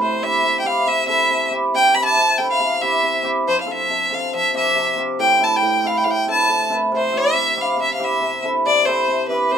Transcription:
0.01 0.42 C3 medium
0.01 0.24 C5 medium
0.22 0.33 C4 medium
0.22 0.33 E4 medium
0.22 0.34 G4 medium
0.22 0.59 E5 loud
0.43 0.85 C3 medium
0.60 0.68 G5 medium
0.64 0.75 C4 medium
0.64 0.76 E4 medium
0.64 0.76 G4 medium
0.64 0.89 F5 medium
0.86 1.29 C3 medium
0.86 1.07 E5 loud
1.07 1.19 C4 medium
1.07 1.19 E4 medium
1.07 1.20 A4 medium
1.07 1.48 E5 medium
1.30 1.73 C3 medium
1.51 1.62 C4 medium
1.51 1.62 E4 medium
1.51 1.63 G4 medium
1.74 2.15 C3 medium
1.74 1.96 G5 loud
1.94 2.06 C4 medium
1.94 2.06 E4 medium
1.94 2.06 G4 medium
1.94 2.04 B5 loud
2.05 2.39 A5 loud
2.16 2.59 C3 medium
2.38 2.49 C4 medium
2.38 2.49 E4 medium
2.38 2.50 A4 medium
2.38 2.49 G5 medium
2.50 2.83 F5 medium
2.60 3.01 C3 medium
2.81 2.92 C4 medium
2.81 2.92 E4 medium
2.81 2.93 G4 medium
2.81 3.25 E5 loud
3.03 3.51 C3 medium
3.23 3.35 C4 medium
3.23 3.35 E4 soft
3.23 3.35 G4 medium
3.47 3.95 F3 medium
3.47 3.61 C5 loud
3.61 3.73 F5 medium
3.66 3.78 C4 medium
3.66 3.78 F4 medium
3.66 3.78 A4 medium
3.71 4.15 E5 medium
3.89 4.74 C3 medium
4.10 4.21 C4 medium
4.10 4.22 F4 medium
4.10 4.22 A4 medium
4.10 4.34 F5 medium
4.33 4.81 F3 medium
4.33 4.54 E5 medium
4.54 4.65 C4 medium
4.54 4.65 F4 medium
4.54 4.66 G4 medium
4.54 4.96 E5 medium
4.75 5.24 C3 medium
4.95 5.07 C4 medium
4.95 5.08 F4 medium
4.95 5.08 G4 medium
5.19 5.61 A2 medium
5.19 5.45 G5 loud
5.39 5.51 C4 medium
5.39 5.51 E4 medium
5.39 5.52 A4 medium
5.43 5.57 A5 medium
5.56 5.88 G5 medium
5.62 6.04 A2 medium
5.84 5.95 C4 medium
5.84 5.95 E4 medium
5.84 5.95 A4 medium
5.84 5.99 F5 medium
5.97 6.05 G5 medium
6.04 6.48 A2 medium
6.04 6.12 F5 medium
6.11 6.28 G5 medium
6.27 6.38 C4 medium
6.27 6.38 E4 medium
6.27 6.38 A4 medium
6.27 6.69 A5 medium
6.49 6.97 A2 medium
6.70 6.81 C4 medium
6.70 6.81 E4 medium
6.70 6.81 B4 medium
6.92 7.33 C3 medium
6.92 7.19 C5 medium
7.12 7.24 C4 medium
7.12 7.24 E4 medium
7.12 7.24 G4 medium
7.18 7.62 E5 loud
7.34 7.76 C3 medium
7.55 7.67 C4 medium
7.55 7.67 E4 medium
7.55 7.68 G4 medium
7.61 7.80 F5 medium
7.77 8.19 C3 medium
7.82 7.94 E5 medium
7.94 8.09 C4 medium
7.94 8.06 F5 medium
7.99 8.10 E4 medium
7.99 8.11 G4 medium
8.04 8.45 E5 medium
8.21 8.64 C3 medium
8.43 8.54 C4 medium
8.43 8.54 E4 medium
8.43 8.54 A4 medium
8.66 9.06 C3 medium
8.66 8.86 D5 loud
8.85 8.97 C4 medium
8.85 8.97 E4 medium
8.85 8.97 A4 medium
8.85 9.28 C5 medium
9.08 9.51 C3 medium
9.29 9.40 C4 medium
9.29 9.40 E4 medium
9.29 9.40 G4 medium
9.29 9.53 B4 medium
9.51 9.57 C3 medium
9.51 9.57 C5 medium

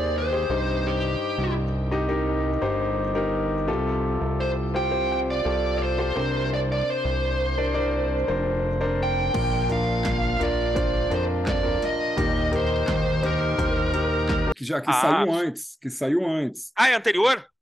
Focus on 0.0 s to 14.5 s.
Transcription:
0.00 0.46 D#2 medium
0.00 0.52 C3 medium
0.00 0.33 G4 medium
0.00 0.33 G#4 medium
0.00 0.52 A#4 medium
0.00 0.33 C5 medium
0.00 0.17 D5 medium
0.18 0.89 C5 medium
0.33 0.49 G4 medium
0.33 0.50 G#4 medium
0.33 0.49 C5 medium
0.50 1.17 C2 medium
0.50 1.52 G2 medium
0.50 1.63 D#4 medium
0.50 1.64 G4 medium
0.50 1.64 C5 medium
0.87 1.53 G4 medium
1.38 2.58 C2 medium
1.91 2.05 D#4 medium
1.91 2.05 G4 medium
1.91 2.05 D#5 medium
2.09 2.48 D#4 medium
2.09 2.48 G4 medium
2.09 2.49 A#4 medium
2.62 3.70 G1 medium
2.62 3.01 D#4 medium
2.62 3.01 G4 medium
2.62 3.02 C5 medium
3.15 3.54 D#4 medium
3.15 3.55 G4 medium
3.15 3.55 A#4 medium
3.68 4.18 C2 medium
3.68 4.70 C3 medium
3.68 4.47 F4 medium
3.68 4.47 G4 medium
3.68 4.47 A4 medium
4.21 5.41 C2 medium
4.40 4.50 C5 medium
4.74 4.87 F4 medium
4.74 4.88 G4 medium
4.74 4.88 C5 medium
4.74 5.11 G5 medium
4.91 5.31 F4 medium
4.91 5.31 G4 medium
4.91 5.31 C5 medium
5.12 5.17 G5 loud
5.30 5.77 D5 medium
5.44 6.12 C2 medium
5.44 5.84 F4 medium
5.44 5.85 G4 soft
5.44 5.85 A4 medium
5.78 5.82 D5 medium
5.83 5.98 C5 medium
5.98 6.16 F4 medium
5.98 6.16 G4 medium
5.98 6.16 A4 medium
5.98 6.48 C5 medium
6.15 6.83 C2 medium
6.15 7.18 C3 medium
6.15 7.29 D4 medium
6.15 7.29 A#4 medium
6.15 7.29 C5 medium
6.54 6.58 D5 medium
6.72 6.90 D5 medium
6.90 8.30 C5 medium
7.05 8.25 C2 medium
7.58 7.71 D4 medium
7.58 7.71 A#4 medium
7.58 7.71 D5 medium
7.74 8.14 D4 medium
7.74 8.14 A#4 medium
7.74 8.14 D5 medium
8.28 9.31 F1 medium
8.28 8.68 D4 medium
8.28 8.68 A#4 medium
8.28 8.68 C5 medium
8.81 9.21 D4 medium
8.81 9.21 A#4 medium
8.81 9.21 C5 medium
9.03 9.68 G5 medium
9.34 10.37 A#1 loud
9.34 10.37 A#2 medium
9.34 10.37 F3 soft
9.34 9.61 D4 medium
9.34 9.61 F4 medium
9.34 9.61 A#4 medium
9.34 kick medium
9.34 closed hi-hat medium
9.34 crash medium
9.69 10.22 D4 medium
9.69 10.22 F4 medium
9.69 10.22 A#4 medium
9.69 10.44 F5 medium
9.69 closed hi-hat soft
9.69 floor tom medium
10.05 kick medium
10.05 snare medium
10.05 clap medium
10.05 closed hi-hat medium
10.39 11.07 A#1 medium
10.39 10.66 D4 medium
10.39 10.67 F4 medium
10.39 10.67 A#4 medium
10.39 11.13 D5 medium
10.39 closed hi-hat medium
10.39 floor tom medium
10.75 11.02 D4 medium
10.75 11.02 F4 medium
10.75 11.02 C5 medium
10.75 kick medium
10.75 closed hi-hat medium
11.10 11.78 F2 medium
11.10 11.50 D4 medium
11.10 11.50 F4 medium
11.10 11.50 A#4 medium
11.10 11.23 C5 medium
11.10 closed hi-hat medium
11.46 11.84 D5 medium
11.46 kick loud
11.46 snare loud
11.46 clap medium
11.46 closed hi-hat medium
11.63 12.03 D4 medium
11.63 12.03 F4 medium
11.63 12.03 A#4 medium
11.63 floor tom medium
11.82 12.50 D#5 medium
11.82 snare soft
11.82 closed hi-hat medium
12.17 12.84 D#2 medium
12.17 13.19 A#2 medium
12.17 12.43 D#4 medium
12.17 12.43 G4 medium
12.17 12.44 A#4 medium
12.17 kick medium
12.17 closed hi-hat medium
12.52 13.05 D#4 medium
12.52 13.05 G4 medium
12.52 13.05 A#4 medium
12.52 closed hi-hat medium
12.52 floor tom medium
12.56 13.27 C5 medium
12.87 13.55 D#2 loud
12.87 kick medium
12.87 snare loud
12.87 clap medium
12.87 closed hi-hat medium
13.23 13.50 D#4 medium
13.23 13.50 G4 medium
13.23 14.52 A#4 medium
13.23 13.50 C5 medium
13.23 closed hi-hat medium
13.23 floor tom medium
13.58 14.52 D#2 medium
13.58 13.85 D#4 medium
13.58 13.85 G4 medium
13.58 13.85 C5 medium
13.58 kick loud
13.58 closed hi-hat medium
13.93 14.33 D#4 medium
13.93 14.33 G4 medium
13.93 14.33 A#4 medium
13.93 closed hi-hat medium
14.29 kick loud
14.29 snare loud
14.29 clap medium
14.29 closed hi-hat medium
14.47 14.52 D#4 medium
14.47 14.52 G4 medium
14.47 14.52 A#4 medium
14.47 floor tom medium

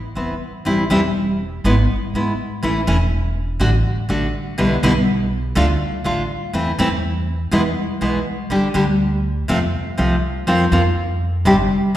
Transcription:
0.15 0.37 E1 medium
0.15 0.33 E3 soft
0.15 0.34 B3 medium
0.15 0.33 C4 medium
0.15 0.34 E4 medium
0.65 0.87 A1 medium
0.65 0.83 E3 medium
0.65 0.83 G3 medium
0.65 0.83 C4 medium
0.65 0.83 E4 medium
0.90 1.61 E1 medium
0.90 0.99 E3 medium
0.90 1.00 G3 medium
0.90 1.00 C4 medium
0.90 1.00 E4 loud
1.64 1.85 G#1 loud
1.64 1.74 G#3 medium
1.64 1.74 B3 loud
1.64 1.74 E4 medium
2.14 2.34 G#1 medium
2.14 2.31 G#3 medium
2.14 2.32 B3 medium
2.14 2.32 E4 medium
2.62 2.84 A1 medium
2.62 2.80 E3 medium
2.62 2.80 A3 medium
2.62 2.80 C#4 medium
2.62 2.80 E4 medium
2.87 3.57 E1 loud
2.87 2.96 E3 medium
2.87 2.96 A3 medium
2.87 2.96 C#4 loud
2.87 2.97 E4 loud
3.60 3.81 A1 loud
3.60 3.69 D3 medium
3.60 3.69 A3 medium
3.60 3.70 D4 loud
3.60 3.70 F#4 loud
4.09 4.30 A1 medium
4.09 4.26 D3 medium
4.09 4.26 A3 medium
4.09 4.26 D4 medium
4.09 4.27 F#4 medium
4.58 4.79 B1 medium
4.58 4.75 B2 medium
4.58 4.75 D3 medium
4.58 4.75 G3 medium
4.58 4.75 B3 medium
4.58 4.75 E4 medium
4.83 5.52 B1 loud
4.83 4.92 B2 loud
4.83 4.92 D3 loud
4.83 4.92 G3 loud
4.83 4.92 B3 loud
4.83 4.92 E4 loud
5.55 5.76 D2 loud
5.55 5.65 D3 loud
5.55 5.65 A3 loud
5.55 5.65 D4 loud
5.55 5.65 F4 loud
6.04 6.25 A1 medium
6.04 6.21 D3 medium
6.04 6.22 A3 medium
6.04 6.22 D4 medium
6.04 6.22 F4 medium
6.53 6.74 E2 medium
6.53 6.70 E3 medium
6.53 6.71 A3 medium
6.53 6.71 C4 medium
6.53 6.71 E4 medium
6.78 7.48 E2 loud
6.78 6.87 E3 medium
6.78 6.88 A3 loud
6.78 6.88 C4 loud
6.78 6.88 E4 loud
7.51 7.72 E2 loud
7.51 7.61 B2 medium
7.51 7.61 E3 loud
7.51 7.61 G#3 loud
7.51 7.61 B3 loud
7.51 7.61 E4 loud
8.01 8.22 B1 medium
8.01 8.18 B2 medium
8.01 8.18 E3 medium
8.01 8.18 G#3 medium
8.01 8.18 B3 medium
8.01 8.18 E4 medium
8.50 8.71 G1 medium
8.50 8.67 D3 medium
8.50 8.67 G3 medium
8.50 8.68 D4 medium
8.50 8.68 G4 medium
8.74 9.45 D2 loud
8.74 8.83 D3 medium
8.74 8.84 G3 medium
8.74 8.84 D4 medium
8.74 8.84 G4 medium
9.48 9.70 F2 loud
9.48 9.58 C3 medium
9.48 9.58 F3 medium
9.48 9.58 A3 loud
9.48 9.58 C4 medium
9.48 9.58 F4 loud
9.97 10.19 C2 medium
9.97 10.15 C3 medium
9.97 10.15 F3 medium
9.97 10.15 A3 medium
9.97 10.15 C4 medium
9.97 10.15 F4 medium
10.47 10.68 F2 medium
10.47 10.64 F3 medium
10.47 10.64 A#3 medium
10.47 10.65 C4 medium
10.47 10.65 F4 medium
10.72 11.42 F2 loud
10.72 10.81 F3 medium
10.72 10.81 A#3 medium
10.72 10.81 C4 medium
10.72 10.81 F4 medium
11.45 11.66 G1 loud
11.45 11.54 C3 medium
11.45 11.55 G3 medium
11.45 11.55 C4 medium
11.45 11.55 D4 loud
11.45 11.55 G4 loud

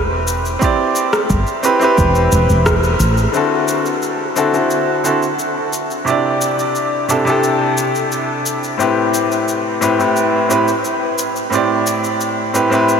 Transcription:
0.00 0.55 E1 medium
0.27 shaker medium
0.45 shaker soft
0.59 1.59 C4 medium
0.59 1.60 E4 medium
0.59 1.60 G4 medium
0.59 kick medium
0.59 shaker soft
0.64 1.61 D5 medium
0.96 shaker medium
1.13 cross-stick medium
1.13 shaker soft
1.30 1.43 G1 medium
1.30 kick medium
1.30 shaker soft
1.47 shaker soft
1.63 1.77 C4 medium
1.63 1.77 E4 medium
1.63 1.78 G4 medium
1.63 1.78 B4 medium
1.63 shaker medium
1.79 3.29 C4 medium
1.79 3.30 E4 medium
1.79 3.31 G4 medium
1.79 shaker soft
1.84 3.32 B4 loud
1.98 2.31 E1 medium
1.98 kick loud
1.98 shaker soft
2.15 shaker soft
2.32 2.45 E1 medium
2.32 shaker medium
2.49 2.94 E1 medium
2.49 shaker soft
2.66 kick loud
2.66 cross-stick medium
2.66 shaker soft
2.84 shaker soft
3.00 3.26 A1 loud
3.00 shaker medium
3.17 shaker soft
3.32 4.32 D3 medium
3.32 4.32 C4 medium
3.32 4.33 E4 medium
3.32 4.33 F#4 medium
3.32 shaker soft
3.37 4.34 A4 medium
3.68 shaker medium
3.86 shaker soft
4.02 shaker soft
4.36 4.51 D3 medium
4.36 4.51 C4 medium
4.36 4.52 E4 medium
4.36 4.52 F#4 medium
4.36 4.52 A4 medium
4.36 shaker medium
4.53 5.00 D3 medium
4.53 5.01 C4 medium
4.53 5.01 E4 medium
4.53 5.01 F#4 medium
4.53 5.01 A4 medium
4.53 shaker soft
4.70 shaker soft
5.04 5.22 D3 medium
5.04 5.23 C4 medium
5.04 5.23 E4 medium
5.04 5.23 F#4 medium
5.04 5.24 A4 medium
5.04 shaker medium
5.23 shaker soft
5.39 shaker soft
5.73 shaker medium
5.91 shaker soft
6.05 7.04 C3 medium
6.05 7.05 D4 medium
6.05 7.06 E4 medium
6.05 7.06 G4 medium
6.05 shaker soft
6.10 7.07 D5 medium
6.41 shaker medium
6.59 shaker soft
6.75 shaker soft
7.08 7.22 C3 medium
7.08 7.23 D4 medium
7.08 7.23 E4 medium
7.08 7.23 G4 medium
7.08 7.23 A4 medium
7.08 shaker medium
7.25 8.75 C3 medium
7.25 8.76 D4 medium
7.25 8.76 E4 medium
7.25 8.77 G4 medium
7.25 shaker soft
7.30 8.77 A4 medium
7.43 shaker soft
7.77 shaker medium
7.95 shaker soft
8.12 shaker soft
8.46 shaker medium
8.64 shaker soft
8.78 9.77 A2 medium
8.78 9.78 C4 medium
8.78 9.78 E4 medium
8.78 9.79 G4 medium
8.78 shaker soft
8.82 9.79 B4 medium
9.14 shaker medium
9.32 shaker soft
9.48 shaker soft
9.81 9.96 A2 medium
9.81 9.97 C4 medium
9.81 9.97 E4 medium
9.81 9.97 G4 medium
9.81 9.98 B4 medium
9.81 shaker medium
9.99 10.46 A2 medium
9.99 10.46 C4 medium
9.99 10.47 E4 medium
9.99 10.47 G4 medium
9.99 10.47 B4 medium
9.99 shaker soft
10.16 shaker soft
10.49 10.68 A2 medium
10.49 10.68 C4 medium
10.49 10.68 E4 medium
10.49 10.69 G4 medium
10.49 10.69 B4 medium
10.49 shaker medium
10.68 shaker soft
10.85 shaker soft
11.18 shaker medium
11.36 shaker soft
11.50 12.50 A2 medium
11.50 12.50 C4 medium
11.50 12.51 E4 medium
11.50 12.52 G4 medium
11.50 shaker soft
11.55 12.52 D5 medium
11.87 shaker medium
12.04 shaker soft
12.21 shaker soft
12.53 12.68 A2 medium
12.53 12.68 C4 medium
12.53 12.68 E4 medium
12.53 12.68 G4 medium
12.53 12.69 B4 medium
12.53 shaker medium
12.70 12.99 A2 medium
12.70 12.99 C4 medium
12.70 12.99 E4 medium
12.70 12.99 G4 medium
12.70 shaker soft
12.75 12.99 B4 medium
12.89 shaker soft

